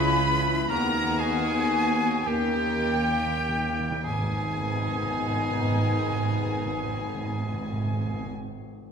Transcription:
Already playing: double bass section C#2, cello section C#2, viola section E3 C#4, french horn section C#4 E4, violin section E4 G#4 B5, oboe B4, flute B5
0.68 cello section D#2, double bass section D#2, timpani D#3, viola section D#3 B3, french horn section B3 D#4, violin section F#4 G#4 A#5, oboe A#4, flute A#5
1.18 oboe G#4, violin section G#5, flute G#5
2.24 double bass section D#2, cello section D#2, timpani D#3, viola section D#3 A#3, violin section G4 A#4 G5, oboe G4, flute G5
2.28 french horn section A#3 C#4
2.35 timpani D#3
2.44 timpani D#3
2.55 timpani D#3
2.65 timpani D#3
2.75 timpani D#3
2.95 timpani D#3
3.06 timpani D#3
3.16 timpani D#3
3.26 timpani D#3
3.37 timpani D#3
3.49 timpani D#3
3.59 timpani D#3
3.69 timpani D#3
3.81 timpani D#3
3.91 timpani D#3
4.03 double bass section G#1, timpani G#2, cello section G#2, violin section D#4 G#4 G#5, oboe G#4, flute G#5
4.07 viola section D#3 B3, french horn section B3 D#4
4.12 timpani G#2
4.19 timpani G#2
4.26 timpani G#2
4.33 timpani G#2
4.40 timpani G#2
4.47 timpani G#2
4.54 timpani G#2
4.61 timpani G#2
4.68 timpani G#2
4.75 timpani G#2
4.81 timpani G#2
4.89 timpani G#2
4.96 timpani G#2
5.03 timpani G#2
5.09 timpani G#2
5.16 timpani G#2
5.23 timpani G#2
5.29 timpani G#2
5.36 timpani G#2
5.42 timpani G#2
5.51 timpani G#2
5.58 timpani G#2
5.64 timpani G#2
5.71 timpani G#2
5.77 timpani G#2
5.84 timpani G#2
5.91 timpani G#2
5.98 timpani G#2
6.05 timpani G#2
6.11 timpani G#2
6.18 timpani G#2
6.25 timpani G#2
6.32 timpani G#2
6.39 timpani G#2
6.46 timpani G#2
6.53 timpani G#2
6.59 timpani G#2
6.66 timpani G#2
6.73 timpani G#2
6.80 timpani G#2
6.87 timpani G#2
6.94 timpani G#2
7.00 timpani G#2
7.07 timpani G#2
7.14 timpani G#2
7.21 timpani G#2
7.27 timpani G#2
7.34 timpani G#2
7.40 timpani G#2
7.47 timpani G#2
7.54 timpani G#2
7.60 timpani G#2
7.67 timpani G#2
7.73 timpani G#2
7.80 timpani G#2
7.87 timpani G#2
7.93 timpani G#2
8.00 timpani G#2
8.07 timpani G#2
8.14 timpani G#2
8.20 timpani G#2

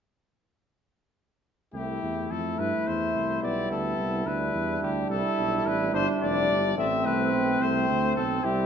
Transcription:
1.74 tuba C2, french horn A3, flugelhorn E4, trumpet G4
2.03 tuba E2
2.31 tuba F2, trumpet A4
2.59 tuba G2, trombone E4, trumpet B4
2.87 tuba E2, trumpet C5
3.15 tuba C2
3.42 tuba B1, french horn G3, trombone B3, trumpet D5
3.70 tuba D2, trumpet A4
3.98 tuba C2
4.26 tuba D2, french horn G3, trombone D4, trumpet B4
4.54 tuba E2
4.82 tuba D2, trumpet G4
5.09 tuba C2, flugelhorn E4, trumpet A4
5.38 tuba B1
5.65 tuba A1, trumpet B4
5.93 tuba G1, flugelhorn D4, trombone E4, trumpet C5
6.22 tuba F1, trumpet D5
6.50 tuba G1
6.77 tuba A1, french horn A3, trombone C4, flugelhorn C4, trumpet E5
7.05 tuba C2, trumpet B4
7.32 tuba B1
7.60 tuba C2, french horn A3, trumpet C5
7.88 tuba D2
8.16 tuba B1, trumpet A4
8.43 tuba C2, french horn G3, trombone E4, trumpet G4

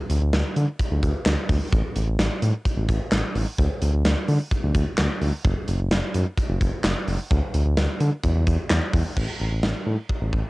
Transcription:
0.10 analog synth bass D2, closed hi-hat
0.21 analog synth bass D2
0.33 analog synth bass D2, snare, closed hi-hat
0.56 analog synth bass D3, closed hi-hat
0.79 kick, closed hi-hat
0.91 analog synth bass D2
1.03 analog synth bass D2, kick, closed hi-hat
1.26 analog synth bass D2, snare, clap, closed hi-hat
1.49 analog synth bass D2, kick, open hi-hat
1.72 analog synth bass A1, kick, closed hi-hat
1.96 analog synth bass A1, closed hi-hat
2.07 analog synth bass A1
2.19 analog synth bass A1, snare, closed hi-hat
2.42 analog synth bass A2, closed hi-hat
2.65 kick, closed hi-hat
2.77 analog synth bass A1
2.89 analog synth bass A1, kick, closed hi-hat
3.12 analog synth bass A1, snare, clap, closed hi-hat
3.35 analog synth bass A1, open hi-hat
3.59 analog synth bass D2, kick, closed hi-hat
3.82 analog synth bass D2, closed hi-hat
3.93 analog synth bass D2
4.05 analog synth bass D2, snare, closed hi-hat
4.28 analog synth bass D3, open hi-hat
4.51 kick, closed hi-hat
4.63 analog synth bass D2
4.75 analog synth bass D2, kick, closed hi-hat
4.98 analog synth bass D2, snare, clap, closed hi-hat
5.21 analog synth bass D2, open hi-hat
5.45 analog synth bass F#1, kick, closed hi-hat
5.68 analog synth bass F#1, closed hi-hat
5.80 analog synth bass F#1
5.91 analog synth bass F#1, snare, closed hi-hat
6.14 analog synth bass F#2, closed hi-hat
6.37 kick, closed hi-hat
6.49 analog synth bass F#1
6.61 analog synth bass F#1, kick, closed hi-hat
6.84 analog synth bass F#1, snare, clap, closed hi-hat
7.07 analog synth bass F#1, open hi-hat
7.31 analog synth bass D2, kick, closed hi-hat
7.54 analog synth bass D2, closed hi-hat
7.66 analog synth bass D2
7.77 analog synth bass D2, snare, closed hi-hat
8.00 analog synth bass D3, closed hi-hat
8.23 analog synth bass E2, kick, closed hi-hat
8.35 analog synth bass E2
8.47 analog synth bass E2, kick, closed hi-hat
8.70 analog synth bass E2, snare, clap, closed hi-hat
8.93 analog synth bass E2, kick, open hi-hat
9.17 analog synth bass A1, kick, crash
9.40 analog synth bass A1
9.52 analog synth bass A1
9.63 analog synth bass A1, snare
9.86 analog synth bass A2
10.10 kick
10.21 analog synth bass A1
10.33 analog synth bass A1, kick

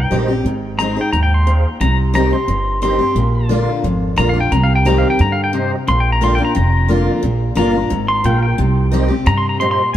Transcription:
Already playing: steel-string acoustic guitar G2
0.00 pedal steel guitar G5
0.10 upright bass A#1, steel-string acoustic guitar D#3 G3 C4 G4, tonewheel organ G4 C5 D#5
0.28 steel-string acoustic guitar C4 G4
0.45 upright bass G#1, steel-string acoustic guitar G#2
0.78 steel-string acoustic guitar G#3 C4 D#4 G#4, tonewheel organ G#4 C5 D#5, pedal steel guitar A#5
0.96 steel-string acoustic guitar D#4 G#4
1.01 pedal steel guitar G5
1.13 upright bass D#2, steel-string acoustic guitar G#2, pedal steel guitar A#5
1.23 pedal steel guitar G5
1.34 pedal steel guitar C6
1.46 steel-string acoustic guitar A#2, tonewheel organ G#4 C5 F5
1.81 upright bass C2, steel-string acoustic guitar C3, pedal steel guitar A#5
2.14 steel-string acoustic guitar D#3 G3 C4 G4, tonewheel organ G4 C5 D#5, pedal steel guitar A#5
2.31 steel-string acoustic guitar C4 G4, pedal steel guitar C6
2.48 upright bass G1, steel-string acoustic guitar G2
2.82 steel-string acoustic guitar D#3 G3 C4 G4, tonewheel organ G4 C5 D#5, pedal steel guitar C6
2.99 steel-string acoustic guitar C4 G4
3.15 upright bass A#1, steel-string acoustic guitar A#2
3.49 steel-string acoustic guitar D3 A#3 D4 F4, tonewheel organ F4 A#4 D5
3.84 upright bass G#1, steel-string acoustic guitar F2
4.16 upright bass A#1, steel-string acoustic guitar D3 A#3 D4 F4, tonewheel organ F4 A#4 D5, pedal steel guitar A#5
4.29 pedal steel guitar F5
4.34 steel-string acoustic guitar D4 F4
4.40 pedal steel guitar G5
4.52 upright bass C2, steel-string acoustic guitar C3, pedal steel guitar A#5
4.63 pedal steel guitar F5
4.75 pedal steel guitar G5
4.85 steel-string acoustic guitar D#3 G3 C4 G4, tonewheel organ G4 C5 D#5, pedal steel guitar A#5
4.98 pedal steel guitar F5
5.10 pedal steel guitar G5
5.19 upright bass G2, steel-string acoustic guitar D3, pedal steel guitar A#5
5.32 pedal steel guitar F5
5.44 pedal steel guitar G5
5.53 steel-string acoustic guitar C3, tonewheel organ G4 C5 D#5, pedal steel guitar C5
5.88 upright bass A#1, steel-string acoustic guitar A#2, pedal steel guitar C6
6.00 pedal steel guitar G5
6.12 pedal steel guitar A#5
6.21 steel-string acoustic guitar D3 A#3 D4 F4, tonewheel organ F4 A#4 D5, pedal steel guitar C6
6.35 steel-string acoustic guitar F4, pedal steel guitar G5
6.40 steel-string acoustic guitar D4
6.45 pedal steel guitar A#5
6.55 upright bass F1, steel-string acoustic guitar F2, pedal steel guitar A#5
6.88 steel-string acoustic guitar D3 A#3 D4 F4, tonewheel organ F4 A#4 D5
7.23 upright bass A#1, steel-string acoustic guitar A#2
7.55 upright bass G1, steel-string acoustic guitar D3 A#3 D4 F4, tonewheel organ F4 A#4 D5, pedal steel guitar A#5
7.73 steel-string acoustic guitar D4 F4
7.90 upright bass G#1, steel-string acoustic guitar G#2
8.08 pedal steel guitar C6
8.24 upright bass A#1, steel-string acoustic guitar A#2, tonewheel organ F4 A#4 F5, pedal steel guitar G5
8.42 pedal steel guitar G5
8.58 upright bass C2, steel-string acoustic guitar C3
8.92 steel-string acoustic guitar D#3 G3 C4 G4, tonewheel organ G4 C5 D#5
9.08 steel-string acoustic guitar C4 G4
9.26 upright bass G2, steel-string acoustic guitar C3, pedal steel guitar A#5
9.38 pedal steel guitar C6
9.49 pedal steel guitar A#5
9.60 steel-string acoustic guitar A#2, tonewheel organ G4 C5 D#5, pedal steel guitar C6
9.71 pedal steel guitar C6

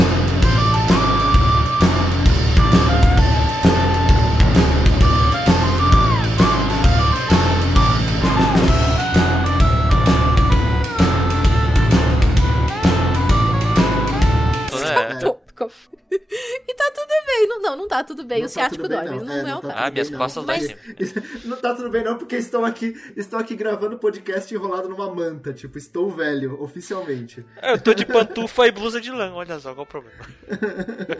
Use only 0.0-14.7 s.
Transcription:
Already playing: picked electric bass F1
0.28 crash
0.42 picked electric bass A1, harmonica C5, kick, crash
0.60 harmonica D5
0.74 harmonica A5, crash
0.88 picked electric bass G#1, harmonica D6, snare, crash
1.19 crash
1.34 picked electric bass D1, kick, crash
1.66 muted picked electric bass stroke, crash
1.80 picked electric bass F1, snare, crash
2.11 crash
2.25 picked electric bass D1, kick, crash
2.57 picked electric bass A1, harmonica D5, kick, crash
2.71 picked electric bass D1, snare, crash
2.89 harmonica F5
3.03 picked electric bass D1, kick, crash
3.17 picked electric bass D1, harmonica A5, kick, crash
3.34 harmonica A5
3.48 muted picked electric bass stroke, crash
3.63 picked electric bass F1, snare, crash
3.94 crash
4.09 picked electric bass D1, kick, crash
4.40 picked electric bass A1, kick, crash
4.55 picked electric bass D1, snare, crash
4.86 picked electric bass D1, kick, snare, crash
5.01 picked electric bass D1, harmonica D5, kick, crash
5.32 harmonica F5, muted picked electric bass stroke, crash
5.46 picked electric bass F1, harmonica A5, snare, crash
5.64 harmonica C6
5.78 harmonica D6, crash
5.92 picked electric bass A1, harmonica D6, kick, crash
6.24 crash
6.38 picked electric bass G#1, harmonica D6, snare, crash
6.54 harmonica C6
6.69 harmonica A5, snare, crash
6.84 picked electric bass D1, harmonica F5, kick, crash
7.00 harmonica D5
7.14 harmonica C5, muted picked electric bass stroke, crash
7.30 picked electric bass F1, harmonica A4, snare, crash
7.61 crash
7.76 picked electric bass A1, harmonica D6, kick, crash
8.08 crash
8.21 picked electric bass G#1, harmonica C6, snare
8.37 harmonica A5, snare
8.55 snare
8.62 snare
8.68 picked electric bass D1, harmonica E5, kick, crash
8.98 harmonica F#5, muted picked electric bass stroke, ride
9.12 picked electric bass F1, snare, ride
9.45 harmonica D5, ride
9.60 picked electric bass D1, harmonica E5, kick, ride
9.90 picked electric bass A1, harmonica D5, kick, ride
10.05 picked electric bass D1, snare, ride
10.37 picked electric bass D1, harmonica D5, kick, ride
10.51 picked electric bass D1, harmonica B4, kick, ride
10.83 harmonica A4, muted picked electric bass stroke, ride
10.98 picked electric bass F1, snare, ride
11.30 ride
11.45 picked electric bass D1, kick, ride
11.75 picked electric bass A1, kick, ride
11.90 picked electric bass D1, snare, ride
12.08 snare
12.22 picked electric bass D1, kick, ride
12.37 picked electric bass D1, harmonica B4, kick, ride
12.68 harmonica A4, muted picked electric bass stroke, ride
12.83 picked electric bass F1, snare, ride
13.14 harmonica B4, ride
13.29 picked electric bass A1, harmonica D5, kick, ride
13.53 harmonica C#5
13.61 harmonica D5, ride
13.75 picked electric bass G#1, snare, ride
13.80 harmonica B4
14.07 ride
14.12 harmonica A4
14.22 picked electric bass D1, kick, ride
14.53 muted picked electric bass stroke, ride

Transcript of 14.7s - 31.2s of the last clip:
fato, né? é e tá tudo bem. Não, não, não tá tudo bem. Não o tá ciático mas não. não É, é, não o tá caso. Ah, minhas bem, costas não. Mas-. Não tá tudo bem não, porque estou aqui, estou aqui gravando podcast enrolado numa manta, tipo, estou velho, oficialmente. Eu tô de pantufa e blusa de lã, olha só qual o problema.